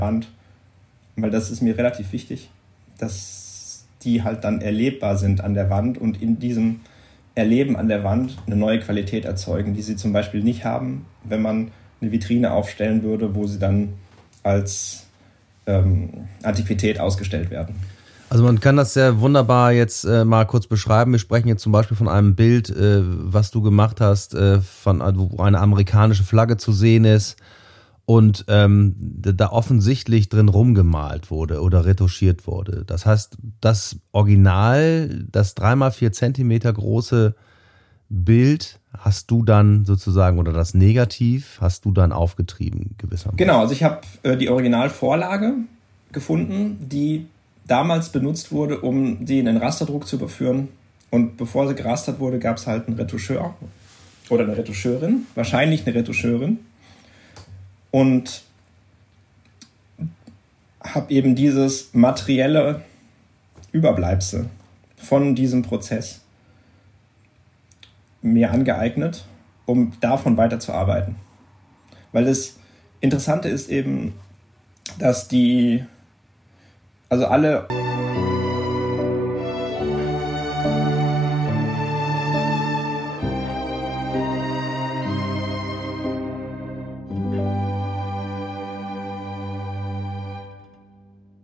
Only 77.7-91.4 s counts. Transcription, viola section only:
77.70 79.75 D4 soft
77.70 79.75 B4 soft
79.80 83.20 D4 soft
79.80 83.20 A4 soft
83.24 86.86 D#4 soft
83.24 86.82 C5 soft
87.10 90.32 D4 soft
87.10 90.32 B4 soft

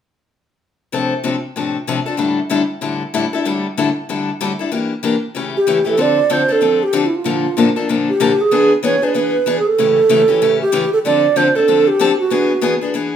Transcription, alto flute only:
5.57 5.85 G4 medium
5.88 6.03 A4 medium
6.01 6.34 D5 medium
6.33 6.54 C5 medium
6.52 6.85 A4 medium
6.83 7.08 G4 medium
7.06 7.17 E4 soft
7.16 7.77 F4 medium
8.09 8.43 G4 medium
8.41 8.72 G#4 medium
8.84 9.06 C#5 medium
9.04 9.58 B4 medium
9.59 9.68 G#4 medium
9.67 10.61 A4 medium
10.62 10.91 G4 medium
10.93 10.99 A4 medium
11.05 11.38 D5 medium
11.37 11.57 C5 medium
11.56 11.89 A4 medium
11.88 12.19 G4 medium
12.20 12.78 F#4 medium

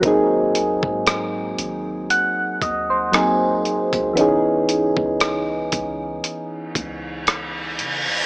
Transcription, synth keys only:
0.00 3.08 F#3 medium
0.00 3.09 A#3 medium
0.00 3.10 C4 medium
0.06 3.11 D#4 medium
0.06 3.12 G#4 medium
2.10 2.59 F#5 medium
2.62 2.89 D#5 medium
2.90 3.39 C5 medium
3.12 4.16 F#3 medium
3.12 4.17 A#3 medium
3.12 4.17 C4 medium
3.12 4.17 D#4 medium
3.12 4.18 G#4 medium
4.13 8.25 E3 medium
4.13 8.26 B3 medium
4.13 8.26 C#4 medium
4.19 8.26 D#4 medium
4.19 8.26 G#4 medium

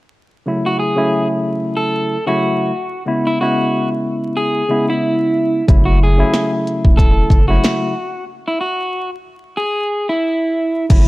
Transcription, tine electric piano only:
0.46 0.93 C#3 medium
0.46 0.93 F#3 medium
0.46 0.94 A3 medium
0.46 0.94 E4 medium
0.96 2.15 C#3 loud
0.96 2.16 F#3 medium
0.96 2.16 A3 medium
0.96 2.16 E4 loud
2.26 2.70 C#3 medium
2.26 2.71 F#3 medium
2.26 2.71 A3 medium
2.26 2.71 E4 loud
3.06 3.37 C#3 medium
3.06 3.37 G#3 medium
3.06 3.38 B3 medium
3.06 3.38 E4 loud
3.40 4.62 C#3 medium
3.40 4.62 G#3 medium
3.40 4.62 B3 medium
3.40 4.63 E4 loud
4.69 5.61 C#3 loud
4.69 5.61 G#3 medium
4.69 5.61 B3 medium
4.69 5.62 E4 loud
5.67 6.15 C#3 medium
5.67 6.15 F#3 medium
5.67 6.15 A3 medium
5.67 6.16 E4 medium
6.17 7.37 C#3 loud
6.17 7.37 F#3 medium
6.17 7.38 A3 medium
6.17 7.38 E4 loud
7.48 7.92 C#3 medium
7.48 7.92 F#3 medium
7.48 7.93 A3 medium
7.48 7.93 E4 loud
10.89 11.07 C#3 medium
10.89 11.07 F#3 medium
10.89 11.07 A3 medium
10.89 11.07 E4 loud

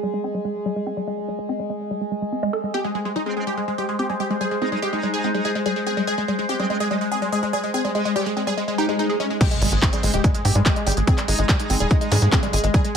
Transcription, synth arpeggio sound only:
0.03 0.10 G3 medium
0.14 0.24 G#3 medium
0.24 0.28 C4 medium
0.34 0.39 G3 medium
0.45 0.52 G#3 medium
0.66 0.73 G3 medium
0.76 0.86 G#3 medium
0.87 0.91 C4 medium
0.97 1.01 G3 medium
1.07 1.15 G#3 medium
1.28 1.35 G3 medium
1.39 1.49 G#3 medium
1.49 1.53 C4 medium
1.60 1.64 G3 medium
1.70 1.77 G#3 medium
1.91 1.98 G3 medium
2.01 2.10 G#3 medium
2.12 2.21 G#3 medium
2.22 2.29 G#3 medium
2.32 2.40 C4 medium
2.43 2.50 G#3 loud
2.53 2.60 A4 loud
2.64 2.74 G#3 medium
2.74 2.78 C4 medium
2.85 2.89 G3 medium
2.95 3.02 G#3 medium
3.05 3.15 G#3 medium
3.16 3.23 G3 medium
3.37 3.41 C4 medium
3.47 3.51 G3 medium
3.57 3.65 G#3 medium
3.68 3.78 G#3 medium
3.78 3.85 G3 medium
3.99 4.03 C4 medium
4.10 4.14 G3 medium
4.20 4.27 G#3 medium
4.30 4.40 G#3 medium
4.41 4.48 G3 medium
4.62 4.66 C4 medium
4.72 4.76 G3 medium
4.82 4.90 G#3 medium
4.93 5.03 G#3 medium
5.03 5.10 G3 medium
5.24 5.28 C4 medium
5.34 5.39 G3 medium
5.45 5.52 G#3 medium
5.55 5.65 G#3 medium
5.66 5.73 G3 medium
5.87 5.91 C4 medium
5.97 6.01 G3 medium
6.07 6.15 G#3 medium
6.18 6.28 G#3 medium
6.28 6.35 G3 medium
6.49 6.53 C4 medium
6.59 6.64 G3 medium
6.70 6.77 G#3 medium
6.80 6.90 G#3 medium
6.91 6.98 G3 medium
7.12 7.16 C4 medium
7.22 7.26 G3 medium
7.32 7.40 G#3 medium
7.43 7.53 G#3 medium
7.53 7.60 G3 medium
7.74 7.78 C4 medium
7.84 7.89 G3 medium
7.95 8.02 G#3 medium
8.05 8.15 G#3 medium
8.16 8.23 G3 medium
8.37 8.41 C4 medium
8.47 8.51 G3 medium
8.57 8.65 G#3 medium
8.68 8.78 G#3 medium
8.78 8.85 D#4 loud
8.89 8.99 G#3 loud
8.99 9.03 D#4 medium
9.09 9.14 G#4 medium
9.20 9.27 G#3 medium
9.41 9.48 G#3 medium
9.51 9.61 G#3 medium
9.62 9.69 G3 medium
9.82 9.87 C4 medium
9.93 9.97 G3 medium
10.03 10.10 G#3 medium
10.14 10.24 G#3 medium
10.24 10.31 G3 medium
10.45 10.49 C4 medium
10.55 10.60 G3 medium
10.66 10.73 G#3 medium
10.76 10.86 G#3 medium
10.87 10.94 G3 medium
11.07 11.12 C4 medium
11.18 11.22 G3 medium
11.28 11.35 G#3 medium
11.39 11.49 G#3 medium
11.49 11.56 G3 medium
11.70 11.74 C4 medium
11.80 11.85 G3 medium
11.91 11.98 G#3 medium
12.01 12.11 G#3 medium
12.12 12.19 G3 medium
12.32 12.37 C4 medium
12.43 12.47 G3 medium
12.53 12.60 G#3 medium
12.64 12.74 G#3 medium
12.74 12.81 G3 medium

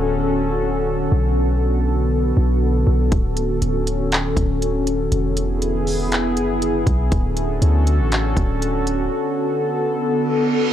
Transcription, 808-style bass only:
0.00 1.08 D1 loud
1.12 2.33 B1 loud
2.37 2.85 B1 loud
2.87 3.11 B1 loud
3.12 3.60 D1 loud
3.62 4.34 D1 loud
4.37 5.09 D1 loud
5.12 6.38 E1 loud
6.37 6.84 F#1 loud
6.87 7.11 B1 loud
7.12 7.60 D1 loud
7.62 8.01 D2 loud
7.99 8.35 A1 loud
8.37 9.09 D1 loud

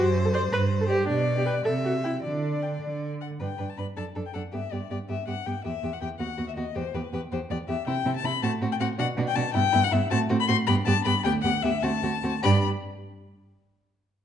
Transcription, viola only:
0.25 0.29 A4 medium
0.34 0.41 C5 loud
0.52 0.60 B4 loud
0.81 0.88 A4 medium
0.89 1.08 G4 loud
1.08 1.36 D4 medium
1.37 1.46 G4 medium
1.46 1.54 B4 medium
1.65 1.73 A4 medium
1.84 1.92 F#4 medium
2.04 2.12 E4 medium
2.24 2.81 D4 medium
3.41 3.48 D4 soft
3.59 3.67 D4 soft
3.78 3.86 D4 soft
3.97 4.04 D4 soft
4.16 4.23 D4 soft
4.35 4.42 D4 soft
4.53 4.61 B3 soft
4.72 4.80 B3 soft
4.91 4.98 B3 soft
5.09 5.16 B3 soft
5.27 5.35 B3 soft
5.46 5.54 B3 soft
5.64 5.72 B3 soft
5.83 5.90 B3 soft
6.01 6.09 B3 soft
6.19 6.27 B3 medium
6.38 6.46 B3 soft
6.57 6.64 B3 soft
6.75 6.83 B3 medium
6.94 7.02 B3 soft
7.13 7.21 B3 medium
7.32 7.39 B3 medium
7.50 7.58 B3 medium
7.69 7.76 B3 medium
7.87 7.94 C4 medium
8.05 8.13 C4 medium
8.23 8.31 C4 medium
8.42 8.50 C4 medium
8.61 8.69 C4 medium
8.80 8.87 C4 medium
8.98 9.06 D4 medium
9.17 9.25 D4 medium
9.36 9.43 D4 medium
9.55 9.62 B3 medium
9.74 9.81 B3 medium
9.93 10.00 B3 medium
10.11 10.19 C4 medium
10.30 10.38 C4 medium
10.48 10.56 C4 medium
10.67 10.75 B3 medium
10.87 10.94 B3 medium
11.06 11.13 B3 medium
11.25 11.33 B3 medium
11.44 11.52 B3 medium
11.64 11.72 B3 medium
11.83 11.91 C4 medium
12.04 12.12 C4 medium
12.24 12.32 C4 medium
12.43 12.64 D4 medium

